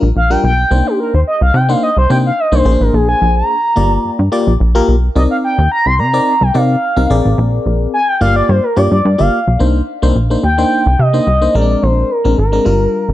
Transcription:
0.03 A#1
0.16 A#1 F5
0.30 G3 D4 F4 A#4 G5
0.44 B1 G5
0.71 C2 A#3 D4 D#4 C5
0.87 G4
1.00 A#4
1.14 D#2 C5
1.27 D#5
1.41 C2 F5
1.54 C3 D#4 C5 G5
1.69 A#3 D4 D#4 C5 F5
1.83 D#5
1.97 C2 C5
2.10 C3 A#3 D4 D#4 C5 G5
2.26 F5
2.40 D#5
2.52 C2 A#3 D4 D#4 C5
2.65 A#1 A#3 C#4 G#4 C5
2.72 D4
2.80 A1 A#4
2.94 A#1 G#4
3.09 G#5
3.21 A#1 G#5
3.36 A#5
3.76 G1 A#3 F4 G4 D5
4.05 G2
4.19 G2
4.32 A#3 F4 G4 D5
4.47 A#1
4.60 A#1
4.75 A#3 F4 G4 A#4
4.88 B1
5.15 C2 C4 D#4 A#4 D5 D#5
5.31 F5
5.44 G5
5.58 D#2
5.72 A#5
5.86 C2 C6
5.99 C3 A#4 D5 A#5
6.13 C4 D#4 A#4 D5
6.41 C2 G5
6.54 C3 C4 D#4 A#4 D5 F5
6.96 C2 C4 D#4 A#4 F5
7.10 A#1 C4 G#4 A#4 D5
7.25 A1
7.38 A#1
7.66 A#1
7.94 G#5
8.08 G5
8.21 G1 A#3 F4 G4 D5 F5
8.36 D5
8.49 G2 C5
8.63 A#4
8.76 G2 A#3 F4 G4 D5
8.91 G2 D5
9.05 G2
9.18 G1 A#3 F4 G4 D5 F5
9.48 B1
9.59 C2 A#3 D4 D#4 C5
10.02 C2 A#3 D4 D#4 C5
10.16 A#1
10.30 A#3 D4 D#4 C5
10.43 D#2 G5
10.58 A#3 D4 D#4 C5
10.86 C2
10.99 C3 D#5
11.13 A#3 D4 D#4 C5
11.27 C2
11.41 A#3 D4 D#4 C5
11.55 A#1 G#3 C4 C#4 A#4 D5
11.62 D4
11.82 A#1 C5
12.11 A#4
12.24 A#1 G#3 C4 D4 A#4
12.38 G#1 A#4
12.52 G#3 C4 D4 A#4
12.65 G1 G3 D4 F4 A#4
13.09 G1

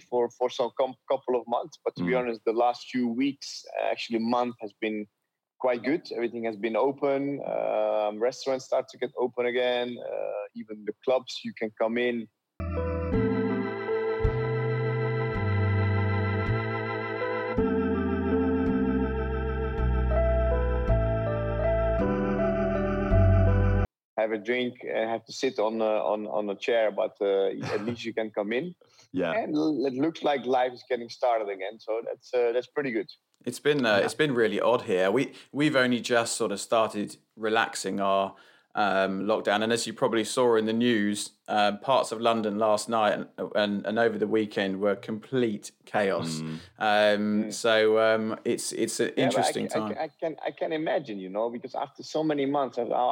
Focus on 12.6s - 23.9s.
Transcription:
Already playing: E2 F#3 G3 D4 E4
12.77 B4
13.12 A2 G3 A3 B3 C4 E4 G4 A4 B4
13.50 G4
13.88 A4
14.24 B2
15.34 G2
16.46 A2
17.21 B4
17.57 E2 G3 A3 B3 C4 E4 G4 A4
17.95 G4
18.31 C4 A4
18.66 C2 G3 B3 C4
19.78 B1
20.11 D#5
20.16 E5
20.51 B4
20.88 A1 E5
21.27 D5
21.59 D#5
21.64 E5
21.98 E1 G3 D4 E4 F#4 B4
22.39 E5
22.75 D5
23.10 F#1 E5
23.47 B4

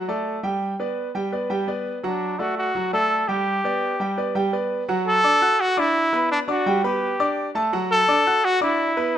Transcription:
0.08 A3 A4 D5
0.43 G3 G4 G5
0.80 B3 B4 D5
1.15 G3 G4 G5
1.32 B3 B4 D5
1.50 G3 G4 G5
1.67 B3 B4 D5
2.03 F#3 D4 F#4 F#5
2.39 A3 F#4 A4 D5
2.58 F#4
2.75 F#3 F#4 F#5
2.93 A3 A4 D5
3.28 G3 G4 G5
3.64 B3 B4 D5
4.00 G3 G4 G5
4.17 B3 B4 D5
4.35 G3 G4 G5
4.53 B3 B4 D5
4.88 F#3 F#4 F#5
5.08 A4
5.24 D4 D5 D6
5.42 F#4 F#5 F#6
5.61 F#4
5.77 D4 E4 D5 D6
6.13 B3 B4 B5
6.31 D4
6.48 D4 F#4 D5 D6
6.66 G3 G4 G5
6.84 B3 G4 B4 B5
7.20 D4 D5 D6
7.55 A3 A4 A5
7.73 F#3 F#4 F#5
7.91 A4
8.08 D4 D5 D6
8.27 F#4 F#5 F#6
8.45 F#4
8.61 D4 E4 D5 D6
8.97 B3 B4 B5

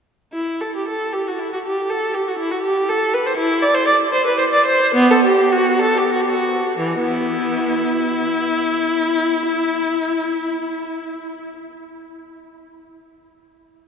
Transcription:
0.33 E4
0.61 A4
0.76 G4
0.88 A4
1.13 G4
1.28 F#4
1.39 E4
1.53 F#4
1.66 G4
1.90 A4
2.14 G4
2.28 F#4
2.39 E4
2.51 F#4
2.63 G4
2.89 A4
3.14 B4
3.27 C5
3.37 E4
3.62 D5
3.75 C5
3.86 D5
4.12 C5
4.27 B4
4.38 C5
4.54 D5
4.66 C5
4.95 B3
5.11 A4
5.25 G4
5.52 F#4
5.82 A4
5.98 G4
6.13 F#4
6.21 G4
6.29 F#4
6.78 E3
7.00 B3 E4

